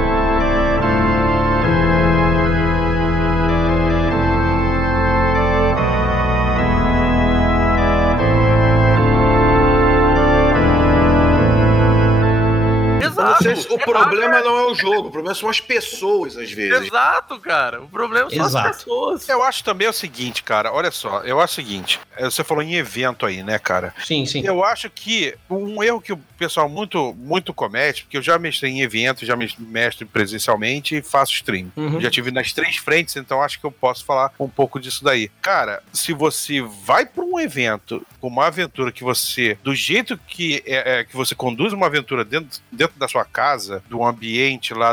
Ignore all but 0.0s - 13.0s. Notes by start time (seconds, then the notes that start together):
Already playing: C1 C2 A3 C4 E4 A4
0.40 D5
0.81 D1 D2 A3 F4 A4 C5
1.63 E1 E2 E3 E4 G#4 C5
2.45 B4
3.48 D5
3.68 C5
3.90 D5
4.11 F1 F2 A3 C4 A4 C5
5.35 D5
5.76 B1 B2 A3 B3 F#4 D#5
6.57 E1 E2 G#3 B3 E4 E5
7.77 D5
8.18 A1 A2 A3 C4 E4 C5
8.96 D1 D2 A3 C4 F4 A4
10.15 D5
10.54 E1 E2 G#3 D4 E4 B4
11.37 A1 A2 A3 C4 E4 B4
12.22 A4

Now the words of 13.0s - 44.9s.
Exato. Vocês- o É problema não é o jogo, o problema são as pessoas, às vezes. Exato, cara. O problema são Exato. as pessoas. Eu acho também o seguinte, cara, olha só, eu acho o seguinte, é, você falou em evento aí, né, cara? Sim, sim. Eu acho que um erro que o pessoal muito, muito comete, porque eu já mestrei em eventos, já mes- mestro presencialmente e faço stream. Uhum. Já tive nas três frentes, então acho que eu posso falar um pouco disso daí. Cara, se você vai para um evento com uma aventura que você, do jeito que é, é, que você conduz uma aventura dentro, dentro da sua casa, do ambiente lá